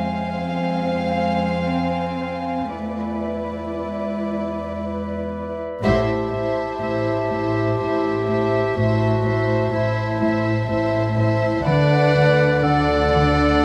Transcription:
Already playing: F2 G#3 C4 C5 F5 G#5
1.70 C4
2.71 E2 A3 E4 B4 D5 E5 B5
3.24 B4
3.75 G#3
4.82 B4
5.82 A1 A2 E4 G4 C5 E5 F#5 A5
6.32 A2 E4 C5 E5
6.81 A1 A2 E4 C5 E5
7.30 A2 E4 C5 E5
7.79 A1 A2 E4 C5 E5
8.27 A2 E4 C5 E5
8.75 A1 A2 E4 F#4 C5 E5 A5
9.24 A2 E4 C5 E5
9.72 A1 A2 E4 C5 E5
10.20 A2 E4 C5 E5
10.68 A1 A2 E4 C5 E5
11.17 A2 E4 C5 E5
11.65 D2 D3 D4 A4 B4 D5 F#5 B5
12.15 D3
12.63 D3 D4 A4 D5 F#5
13.13 D3

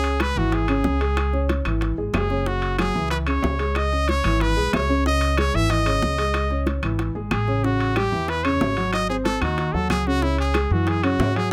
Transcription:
Already playing: C#2 C#3 C#4 G#4
0.04 high timbale
0.20 G#3 G#4 B4, high bongo, high timbale, claves
0.36 G#1 E3 E4 F#4
0.52 G#4, high bongo, high timbale
0.68 C#3 C#4, high timbale, claves
0.84 C#2, high bongo, low bongo
1.01 G#3 G#4, high timbale
1.17 high bongo, high timbale, claves
1.33 C#4 C#5, high bongo
1.49 high bongo, high timbale
1.65 G#1 E3 E4, high bongo, high timbale, claves
1.81 high bongo, high timbale
1.98 G#1 G#3 G#4
2.14 F#1 G#4, high bongo, low bongo, high timbale, low timbale, claves
2.30 C#3 C#4, high bongo
2.46 C#3 C#4 F#4, high bongo
2.62 high timbale
2.79 F#3 F#4 G#4, high bongo, high timbale, claves
2.95 C#2 E3 E4
3.10 B4, high bongo, high timbale
3.27 C#3 C#4 C#5, high timbale, claves
3.43 C#2, high bongo, low bongo, low timbale
3.59 G#3 G#4, high timbale
3.75 D#5, high bongo, high timbale, claves
3.92 C#4 C#5, high bongo
4.08 C#5, high bongo, high timbale
4.24 G#1 E3 E4, high bongo, high timbale, claves
4.40 B4, high bongo, high timbale
4.57 B1 G#3 G#4
4.73 C#2 C#5, high bongo, low bongo, high timbale, low timbale, claves
4.89 C#3 C#4, high bongo
5.05 C#3 C#4 D#5, high bongo
5.21 high timbale
5.37 G#3 G#4 C#5, high bongo, high timbale, claves
5.54 G#1 E3 E4 E5
5.70 D#5, high bongo, high timbale
5.86 C#3 C#4, high timbale, claves
6.02 C#2, high bongo, low bongo
6.18 G#3 G#4, high timbale
6.34 high bongo, high timbale, claves
6.50 C#4 C#5, high bongo
6.67 high bongo, high timbale
6.83 G#1 E3 E4, high bongo, high timbale, claves
6.99 high bongo, high timbale
7.15 G#1 G#3 G#4
7.31 A1 G#4, high bongo, low bongo, high timbale, claves
7.48 C#3 C#4, high bongo
7.64 C#3 C#4 F#4, high bongo
7.80 high timbale
7.96 G3 G4, high bongo, high timbale, claves
8.12 E2 E3 E4
8.28 B4, high bongo, high timbale
8.45 C#3 C#4 C#5, high timbale, claves
8.61 G#1, high bongo, low bongo, low timbale
8.77 F#3 F#4, high timbale
8.93 D#5, high bongo, high timbale, claves
9.09 C4 G#4 C5, high bongo
9.25 A4, high bongo, high timbale
9.41 D#2 D#3 D#4 F#4, high bongo, high timbale, claves
9.58 high bongo, high timbale
9.74 D#2 F#3 F#4 A4
9.90 C#2 G#4, high bongo, low bongo, high timbale, claves
10.06 C#3 C#4 F#4, high bongo
10.22 C#3 C#4 E4, high bongo
10.38 G#4, high timbale
10.54 G#3 G#4, high bongo, high timbale, claves
10.71 F#2 E3 E4 F#4
10.87 G#4, high bongo, high timbale
11.03 C#3 C#4 F#4, high timbale, claves
11.19 G#2, high bongo, low bongo, low timbale
11.36 F#3 F#4 G#4, high timbale

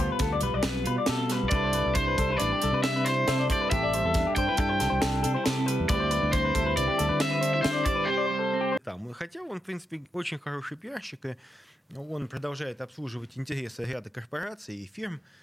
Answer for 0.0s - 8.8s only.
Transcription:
Already playing: B2 G3 B3 F4 A4
0.00 C5
0.12 B4
0.19 D2 B3 A4, kick, snare, closed hi-hat
0.33 D5
0.41 B1 G3 B4, closed hi-hat
0.53 B1 D5
0.61 B1 B3 B4, snare, closed hi-hat
0.84 B2 F4 B4, closed hi-hat
0.98 D5
1.06 B2 G4 A4, snare, closed hi-hat
1.18 A4
1.29 G3 B4, snare, closed hi-hat
1.43 B1
1.49 C2 C3 G3 D4 E4 A4 B4 D5, kick, closed hi-hat
1.64 C5
1.73 G3 B4, closed hi-hat
1.86 C2
1.95 D4 C5, kick, closed hi-hat
2.08 B4
2.18 C2 D4 A4, kick, closed hi-hat
2.29 E4 B4
2.38 A1 D4 D5, closed hi-hat
2.52 G4
2.61 C2 G3 A4, closed hi-hat
2.72 C3 B4
2.83 D4 E5, snare, closed hi-hat
2.96 B4
3.05 E4 C5, snare, closed hi-hat
3.28 C3 A4 E5, snare, closed hi-hat
3.40 D5
3.50 G3 C5 D5, kick, closed hi-hat
3.61 B4
3.70 A1 C3 G4 A4 E5, kick, closed hi-hat
3.83 D5
3.94 G3 C5, closed hi-hat
4.04 E2 A4
4.14 D4, kick, snare, closed hi-hat
4.27 G4
4.35 G2 D4 C5 G5, kick, closed hi-hat
4.48 E4 B4
4.57 G2 D4 A4 G5, kick, closed hi-hat
4.69 C5
4.79 C2 G3 A4, snare, closed hi-hat
4.90 C2 C5
5.01 C2 D4 A4, snare, closed hi-hat
5.23 C3 D4 A4, closed hi-hat
5.34 E4 C5
5.44 C3 G4 A4, snare, closed hi-hat
5.57 A4
5.66 G3 B4, closed hi-hat
5.80 E2
5.89 D2 D3 G3 C4 B4 D5, kick, closed hi-hat
5.93 E4 G4
6.00 C5
6.11 G3 B4, closed hi-hat
6.23 D2
6.32 C4 C5, kick, closed hi-hat
6.45 B4
6.54 D2 E4 A4, kick, closed hi-hat
6.66 B4
6.77 C2 C4 D5, closed hi-hat
6.87 G4
6.98 D2 G3 A4, closed hi-hat
7.09 D3 B4
7.20 C4 E5, snare, closed hi-hat
7.31 B4
7.41 D4 C5, closed hi-hat
7.54 E4 E5
7.62 D3 C5 E5, snare, closed hi-hat
7.67 D3 G4
7.73 D5
7.85 G3 C5 D5, kick, closed hi-hat
7.95 B4
8.05 C3 G4 C5
8.17 D5
8.27 G3 C5
8.39 A4
8.53 C4
8.61 G4
8.72 D4 C5

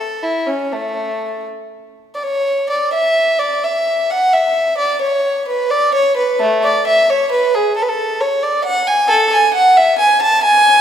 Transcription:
Already playing: A4
0.23 E4
0.47 C#4
0.72 A3
2.15 D5
2.23 C#5
2.70 D5
2.93 E5
3.39 D5
3.63 E5
4.10 F#5
4.33 E5
4.78 D5
5.02 C#5
5.49 B4
5.71 D5
5.95 C#5
6.17 B4
6.40 A3
6.64 D5
6.88 E5
7.10 C#5
7.32 B4
7.55 G#4
7.76 A4
7.82 B4
7.89 A4
8.20 C#5
8.43 D5
8.65 F#5
8.87 G#5
9.08 A4
9.32 G#5
9.54 F#5
9.77 E5
9.99 G#5
10.22 A5
10.44 G#5

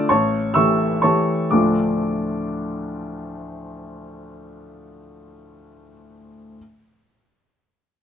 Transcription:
0.09 A1 C#5 A5 C#6
0.54 E3 A3 G4 E5 C#6 E6
1.02 E3 A3 G4 C#5 A5 C#6
1.51 D2 A2 F3 A3 D4 F4 D6

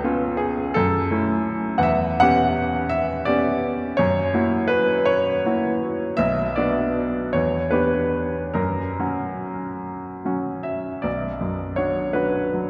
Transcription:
Already playing: C#2 A4
0.04 B3 C#4 F4
0.37 G#4
0.74 F#2 A4
1.10 A3 C#4 E4
1.78 E2 F#5
1.83 E5
2.20 B3 C#4 G4 F#5
2.89 E5
3.25 B3 C#4 G4 D5
3.97 F#2 C#5
4.34 A#3 E4 F#4
4.68 B4
5.05 C#5
5.45 A#3 E4 F#4
6.17 B1 E5
6.56 B3 D4 F#4 D5
7.33 E2 C#5
7.71 B3 D4 G4 B4
8.54 F#2 A#4
8.99 F#3 C#4 F#4
10.25 F#3 C#4 F#4
10.63 E5
11.02 B1 D5
11.41 F#2
11.76 D4 F#4 C#5
12.13 D4 F#4 B4
12.54 F#3

